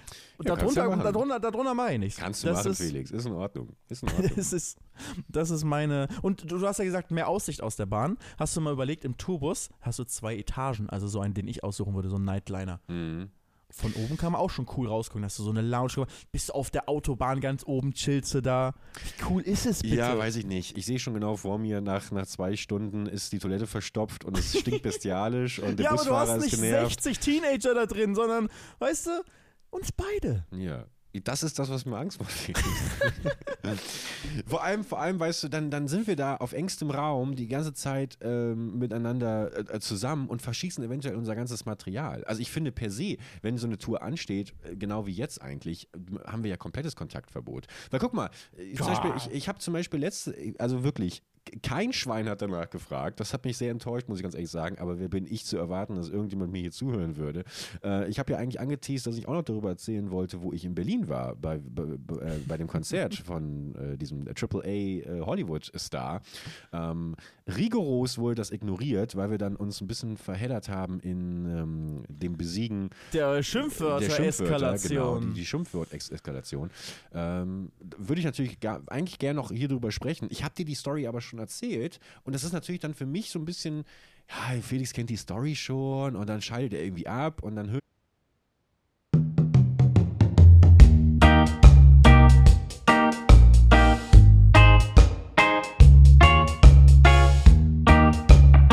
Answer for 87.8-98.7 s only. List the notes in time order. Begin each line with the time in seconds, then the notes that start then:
89.14 high tom
89.38 high tom
89.54 mid tom
89.79 mid tom
89.96 mid tom
90.21 mid tom
90.38 floor tom
90.63 floor tom
90.80 D#2, kick, closed hi-hat
91.22 D#2 A#3 D#4 G4, closed hi-hat
91.46 closed hi-hat
91.63 C#2, kick, cross-stick, closed hi-hat
92.04 C2 A#3 D#4 G4, closed hi-hat
92.29 closed hi-hat
92.46 kick, closed hi-hat
92.70 closed hi-hat
92.88 A#3 D#4 G4, closed hi-hat
93.12 closed hi-hat
93.29 A#1, kick, cross-stick, closed hi-hat
93.54 closed hi-hat
93.71 A#3 D#4 G4, open hi-hat
94.13 G#1, kick, closed hi-hat
94.55 G#1 D#4 G#4 C5, closed hi-hat
94.80 closed hi-hat
94.97 kick, cross-stick, closed hi-hat
95.38 D#4 G#4 C5, closed hi-hat
95.64 closed hi-hat
95.80 C#2, kick, closed hi-hat
96.05 closed hi-hat
96.21 D#2 F4 G#4 C#5, closed hi-hat
96.47 closed hi-hat
96.63 C#2, kick, cross-stick, closed hi-hat
96.88 closed hi-hat
97.05 F4 G#4 C#5, open hi-hat
97.46 D#2, kick, closed hi-hat
97.87 D#2 A#3 D#4 G4, closed hi-hat
98.13 closed hi-hat
98.29 C#2, kick, cross-stick, closed hi-hat
98.54 muted clean electric guitar stroke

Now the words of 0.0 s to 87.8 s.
Und Ja, darunter, ja darunter, darunter mache ich nichts. Kannst du das machen, ist, Felix. Ist in Ordnung. Ist in Ordnung. das ist, das ist meine. Und du, hast ja gesagt, mehr Aussicht aus der Bahn. Hast du mal überlegt, im Tourbus hast du zwei Etagen, also so einen, den ich aussuchen würde, so ein Nightliner. Mhm. Von oben kann man auch schon cool rausgucken. Hast du so eine Lounge, bist du auf der Autobahn ganz oben, chillst du da. Wie cool ist es bitte? Ja, weiß ich nicht. Ich sehe schon genau vor mir, nach, nach zwei Stunden ist die Toilette verstopft und es stinkt bestialisch und der ja, aber du Busfahrer hast nicht genervt. 60 Teenager da drin, sondern, weißt du, uns beide. Ja. Das ist das, was mir Angst macht. vor allem, vor allem, weißt du, dann, dann sind wir da auf engstem Raum die ganze Zeit ähm, miteinander äh, zusammen und verschießen eventuell unser ganzes Material. Also ich finde per se, wenn so eine Tour ansteht, äh, genau wie jetzt eigentlich, haben wir ja komplettes Kontaktverbot. Weil guck mal, äh, Ja. Beispiel, ich, ich habe zum Beispiel letzte, also wirklich, kein Schwein hat danach gefragt. Das hat mich sehr enttäuscht, muss ich ganz ehrlich sagen. Aber wer bin ich zu erwarten, dass irgendjemand mir hier zuhören würde? Äh, ich habe ja eigentlich angeteased, dass ich auch noch darüber erzählen wollte, wo ich in Berlin war, bei, bei, äh, bei dem Konzert von äh, diesem AAA äh, Hollywood-Star. Ähm, rigoros wurde das ignoriert, weil wir dann uns ein bisschen verheddert haben in ähm, dem Besiegen Der der Schimpfwörter-Eskalation. Genau, die, die Schimpfwort-Eskalation. Ähm, würde ich natürlich gar, eigentlich gerne noch hier drüber sprechen. Ich habe dir die Story aber schon erzählt und das ist natürlich dann für mich so ein bisschen, ja, Felix kennt die Story schon und dann schaltet er irgendwie ab und dann höre